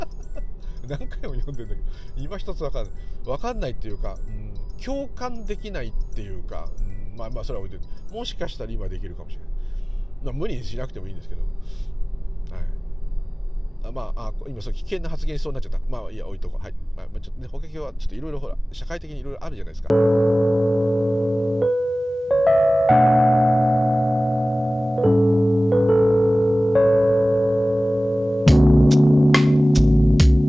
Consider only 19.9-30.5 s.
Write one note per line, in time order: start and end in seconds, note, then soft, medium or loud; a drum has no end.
19.90 21.57 A2 medium
19.90 21.58 G3 soft
19.90 21.58 C#4 medium
19.90 21.64 A4 medium
19.90 21.62 B4 medium
19.90 21.63 C#5 medium
21.62 22.27 B4 medium
22.31 22.46 C#5 medium
22.47 22.91 E5 loud
22.89 23.50 B2 medium
22.89 23.51 A3 soft
22.89 23.51 D4 medium
22.89 24.57 F#5 loud
24.98 25.04 B4 medium
25.04 26.29 A2 medium
25.04 26.29 G3 soft
25.04 26.30 C#4 medium
25.04 25.75 A4 medium
25.72 25.80 B4 medium
25.89 26.78 A4 medium
26.75 28.00 C#5 medium
28.46 28.84 B1 medium
28.46 30.03 D3 medium
28.46 30.03 A3 medium
28.46 30.04 B3 medium
28.46 30.05 C#4 medium
28.46 kick medium
28.46 closed hi-hat medium
28.51 30.05 F#4 medium
28.91 shaker soft
29.34 cross-stick loud
29.34 closed hi-hat medium
29.75 30.13 A1 loud
29.75 shaker soft
30.20 kick medium
30.20 closed hi-hat medium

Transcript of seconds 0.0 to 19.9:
何回も読んでんだけど今一つ分かんない。分かんないっていうか、うん、共感できないっていうか、うん、まあまあそれは置いてもしかしたら今できるかもしれない、無理にしなくてもいいんですけど。はい。あまあ、あ今そう危険な発言しそうになっちゃった。まあいや置いとこう。はい。まあ、ちょっとね法華経はちょっといろいろほら社会的にいろいろあるじゃないですか。